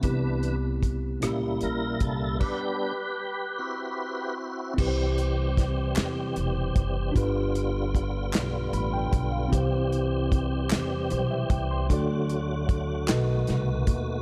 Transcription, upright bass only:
\new Staff \with { instrumentName = "Upright bass" } { \clef bass \time 6/8 \key c \lydian \tempo 4. = 51 c,4. cis,8 ais,,8 c,8 | r2. | c,4. e,8 e,,8 fis,,8 | g,,4. b,,8 a,,8 b,,8 |
c,4. e,8 b,,8 c,8 | d,4. b,,8 c,8 dis,8 | }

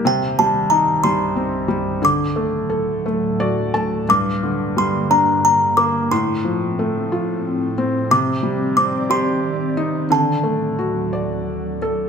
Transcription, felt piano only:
\new Staff \with { instrumentName = "Felt piano" } { \time 6/8 \key g \minor \tempo 4. = 59 c8 g8 ees'8 g8 c'8 g8 | d8 a8 a'8 a8 <fis' d''>8 <a a''>8 | g,8 d8 g8 d'4 bes8 | a,8 f8 a8 f'4 c'8 |
c8 g8 c'8 g'4 ees'8 | d8 a8 fis'8 d''4 a'8 | }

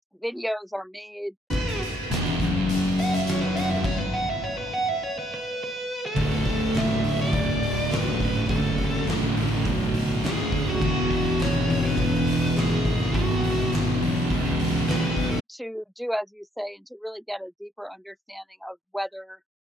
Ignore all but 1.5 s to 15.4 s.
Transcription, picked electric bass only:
\new Staff \with { instrumentName = "Picked electric bass" } { \clef bass \time 4/4 \key d \lydian \tempo 4 = 103 r4 e,,8 fis,,2~ fis,,8 | r1 | d,,4 fis,,4 d,,4 fis,,4 | fis,,4 fis,,8 a,,8 b,,4 d,4 |
e,,4 gis,,4 e,,4 gis,,4 | gis,,4 gis,,8 b,,8 cis,4 b,,4 | }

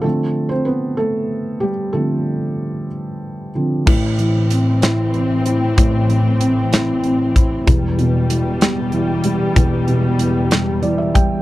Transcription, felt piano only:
<<
  \new Staff \with { instrumentName = "Felt piano" } { \time 6/8 \key a \minor \tempo 4. = 63 <a a'>8. <c' c''>16 <b b'>8 <a a'>4 <g g'>8 | <a a'>2~ <a a'>8 r8 | r2. | r2. |
r2. | r2 d''16 e''16 g''8 | }
  \new Staff \with { instrumentName = "Felt piano" } { \clef bass \time 6/8 \key a \minor <d f c'>2. | <d f c'>4. r4 <d f c'>8 | <a,, a,>8 e8 c'8 e'8 c'8 e'8 | <a,, a,>8 e8 c'8 e'8 c'8 e'8 |
<e,, e,>8 b,8 e8 g8 e8 g8 | <e,, e,>8 b,8 e8 g8 e8 g8 | }
>>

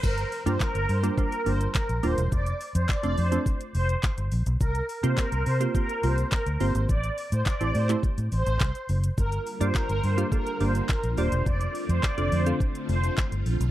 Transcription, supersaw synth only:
\new Staff \with { instrumentName = "Supersaw synth" } { \time 4/4 \key g \dorian \tempo 4 = 105 bes'16 r8 c''16 bes'8 c''16 r16 bes'8 c''16 r16 bes'16 r16 c''16 r16 | d''16 r8 c''16 d''8 c''16 r8. c''16 r4 r16 | bes'16 r8 c''16 bes'8 c''16 r16 bes'8 c''16 r16 bes'16 r16 c''16 r16 | d''16 r8 c''16 d''8 c''16 r8. c''8. r8. |
bes'16 r8 c''16 bes'8 c''16 r16 bes'8 c''16 r16 bes'16 r16 c''16 r16 | d''16 r8 c''16 d''8 c''16 r8. c''16 r4 r16 | }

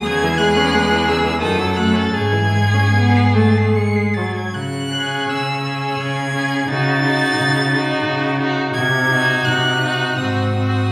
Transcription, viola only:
\new Staff \with { instrumentName = "Viola" } { \time 3/4 \key cis \minor \tempo 4 = 85 cis16 e16 gis16 cis'16 gis16 e16 cis16 e16 dis16 fis16 a16 cis'16 | cis16 e16 gis16 cis'16 b8 a8 gis8 fis8 | r8 cis'4 cis'4 cis'8 | dis'8 dis'4 dis'4 dis'8 |
r8 dis'4 dis'8 bis8 bis8 | }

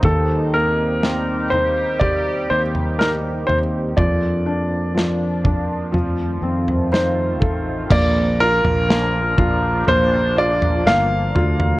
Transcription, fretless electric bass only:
\new Staff \with { instrumentName = "Fretless electric bass" } { \clef bass \time 4/4 \key bes \major \tempo 4 = 61 ees,2~ ees,8 ees,4 ees,8 | f,2 f,8 f,4 a,,8 | bes,,8. bes,,8. bes,,8 bes,,4 g,,8 d,8 | }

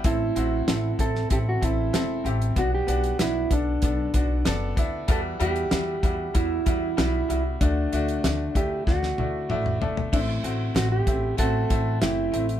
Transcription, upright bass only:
\new Staff \with { instrumentName = "Upright bass" } { \clef bass \time 4/4 \key a \dorian \tempo 4 = 95 a,,8 a,,8 a,,8 a,,8 a,,8 a,,8 e,,8 a,,8 | b,,8 b,,8 b,,8 b,,8 b,,8 b,,8 fis,,8 d,8 | e,8 e,8 e,8 e,8 e,8 e,8 b,,8 c,8 | d,8 d,8 d,8 d,8 d,8 d,8 a,,8 g,,8 |
a,,8 a,,8 a,,8 a,,8 a,,8 a,,8 fis,,8 a,,8 | }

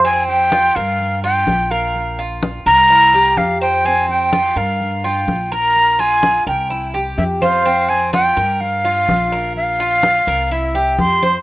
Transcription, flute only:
\new Staff \with { instrumentName = "Flute" } { \time 4/4 \key f \minor \tempo 4 = 126 aes''8 g''4 f''4 g''4 f''8~ | f''8 r4 bes''4. f''8 g''8 | aes''8 g''4 f''4 g''4 bes''8~ | bes''8 aes''4 g''4 r8 e''8 f''8~ |
f''8 aes''8 g''4 f''2 | f''2 e''4 c'''4 | }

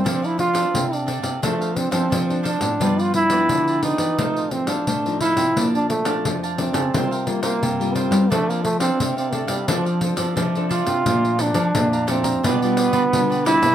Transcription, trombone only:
\new Staff \with { instrumentName = "Trombone" } { \time 4/4 \key f \major \tempo 4 = 87 c'16 e'16 f'8. d'16 r8 a8 c'16 c'8. d'8~ | d'16 f'16 e'4 ees'4 c'16 d'8. e'8~ | e'16 d'16 a8 r8 c'4 bes16 bes8. c'8 | a16 bes16 a16 c'8 c'16 a16 g16 f4 r8 f'8~ |
\key bes \major f'8 d'4 c'8 b4. e'8 | }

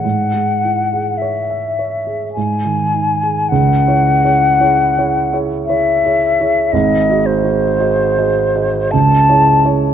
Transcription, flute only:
\new Staff \with { instrumentName = "Flute" } { \time 3/4 \key cis \minor \tempo 4 = 55 fis''4 e''4 gis''4 | fis''2 e''4 | dis''8 bis'4. a''8 r8 | }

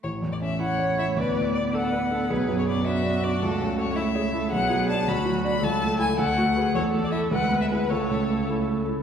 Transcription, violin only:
\new Staff \with { instrumentName = "Violin" } { \time 6/8 \key a \major \tempo 4. = 107 cis''8. d''16 e''8 fis''4 e''8 | b'4 d''8 fis''4. | b'8. cis''16 d''8 e''4 d''8 | a'4 cis''8 e''4. |
fis''4 a''8 b''4 b''8 | a''4 gis''8 fis''4. | cis''8. d''16 e''8 fis''8. e''16 b'8 | cis''4. r4. | }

